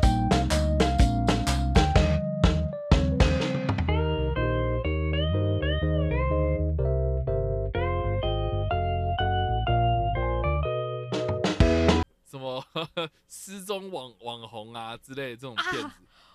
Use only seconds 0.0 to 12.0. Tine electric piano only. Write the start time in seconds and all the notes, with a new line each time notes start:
0.03 G3 A#3 D#4 G5
0.31 F5
0.51 D#5
0.80 F5
0.99 G#3 C4 D4
1.75 G5
1.94 D3 F3 G3 D#5
2.73 D5
2.92 C#3 F3 G3 C4 C#5
3.12 B4
3.21 C5
3.88 D#3 D#4 G4 A#4 D#5
4.37 D#4 F4 A#4 D#5
4.42 G4
4.85 D#3 D#4 G4 A#4 C#5
5.34 D#4 F#4 A#4 C5
5.40 G4
5.82 D#3 D#4 G#4 C5 D#5
6.31 D#4 G#4 C5 D#5
6.79 C3 G4 A#4 C5 D5
6.85 E5
7.27 G4 A#4 C5 E5
7.75 F4 G#4 C5 F5
8.23 F4 G#4 C5 G5
8.71 F#4 A4 D#5 F5
9.20 F#4 A4 D#5 F5
9.26 F#5
9.68 A#2 F4 A#4 D5 D#5
9.74 F5
10.17 F4 A#4 D5 G5
10.23 G#5
10.65 B2 F#4 A4 B4 D#5
11.12 F#4 A4 B4 D#5
11.60 E3 B3 E4 G#4 B4 E5
11.90 F#5 B5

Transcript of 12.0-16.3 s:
什么失踪网网红啊之类的这种片子，啊